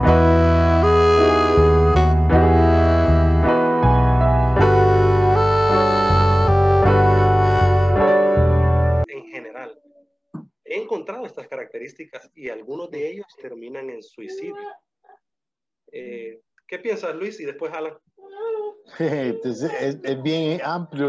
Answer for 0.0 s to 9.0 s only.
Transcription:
Already playing: grand piano E3 B3 F#4 B4 D#5
0.03 fingered electric bass E2, grand piano E3 B3 F#4 D#5
0.08 tenor saxophone E4, grand piano B4
0.83 tenor saxophone G#4
1.17 grand piano B3 D#4 E4
1.21 grand piano F#4 G4
1.28 grand piano G#4
1.57 fingered electric bass D#2
1.95 fingered electric bass D#2, tenor saxophone F#4
2.29 fingered electric bass E2, grand piano E3 B3 D#5, tenor saxophone E4
2.34 grand piano F#4 G4
2.41 grand piano G#4
3.08 fingered electric bass D#2
3.43 grand piano E3 B3 F#4 D#5, muted fingered electric bass stroke
3.48 grand piano B4
3.83 fingered electric bass B1, grand piano G#5
4.21 grand piano E5
4.56 fingered electric bass G1, grand piano G3 D4 F#4
4.60 tenor saxophone F#4, grand piano A4 B4
5.36 tenor saxophone A4
5.69 grand piano G3 D4 F#4
5.73 grand piano A4 C#5
6.10 fingered electric bass F#1
6.48 fingered electric bass F#1, tenor saxophone G4
6.82 fingered electric bass G1, grand piano G3 D4 F#4, tenor saxophone F#4
6.87 grand piano A4 B4
7.61 fingered electric bass F#1
7.96 grand piano G3 D4 F#4, muted fingered electric bass stroke
8.00 grand piano A4 C#5
8.07 grand piano D5
8.37 fingered electric bass E1

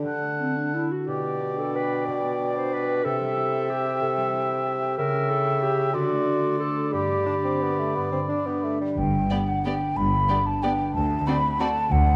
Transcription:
Already playing: bassoon D3, harp D4
0.05 harp D3, cor anglais F#5, flute A5
0.21 harp A3
0.38 clarinet C4, harp D4
0.56 clarinet D4, harp F#4
0.74 clarinet E4, harp A4
0.91 harp F#4, clarinet F#4
1.07 harp B2, bassoon B2, clarinet G4, cor anglais D5, flute G5
1.24 harp B3
1.41 harp D4
1.58 harp G4, clarinet A4
1.75 harp B4, clarinet B4
1.92 harp G4
2.07 harp B2, clarinet D5
2.23 harp B3
2.40 harp D4
2.56 harp G4, clarinet C5
2.73 harp B4, clarinet B4
2.89 harp G4
3.04 bassoon C3, harp C3, clarinet A4, cor anglais E5, flute G5
3.20 harp G3
3.36 harp E4
3.53 harp G4
3.70 clarinet G4, harp A4
3.86 harp G4
4.02 harp C3, clarinet A4
4.17 harp G3
4.33 harp E4
4.50 harp G4
4.66 harp A4
4.82 harp G4
4.97 harp C#3, bassoon C#3, clarinet A#4, cor anglais E5, flute G5
5.13 harp C#4
5.29 harp E4, clarinet A4
5.46 harp G4
5.63 clarinet G4, harp C#5
5.79 harp G4
5.93 bassoon D3, harp D3, clarinet F#4, cor anglais D5, flute C6
6.10 harp A3
6.26 harp D4
6.43 harp A4
6.59 clarinet A4, harp C5
6.76 harp A4
6.92 harp G2, bassoon G3, clarinet G4, cor anglais D5, flute B5
7.09 harp D3
7.26 bassoon D4, harp D4
7.44 bassoon C4, harp G4
7.62 bassoon B3, harp B4
7.79 bassoon A3, harp G4
7.95 harp G2, bassoon B3
8.12 harp D3, bassoon C4
8.29 bassoon D4, harp D4
8.46 bassoon B3, harp G4
8.64 bassoon A3, harp B4
8.81 bassoon G3, harp G4
8.97 double bass section G1, harp G2, cello section G2, flute G5
9.13 harp D3
9.31 viola section B3, harp D4, violin section G4 D5
9.48 harp G4, flute F#5
9.65 viola section B3, violin section G4 D5, harp B4, flute G5
9.82 harp G4
9.97 double bass section G1, cello section G2, harp G2, flute B5
10.13 harp D3
10.29 viola section B3, harp D4, violin section G4 D5
10.46 harp G4, flute A5
10.62 viola section B3, violin section G4 D5, harp B4, flute G5
10.79 harp G4
10.94 double bass section D2, cello section D2, harp D3, flute A5
11.10 harp A3
11.27 harp C4, viola section C4, violin section F#4 D5, flute B5
11.44 harp F#4
11.60 viola section C4, violin section F#4 D5, harp A4, flute A5
11.76 harp F#4
11.91 double bass section D2, cello section D2, harp D3, flute F#5
12.06 harp A3

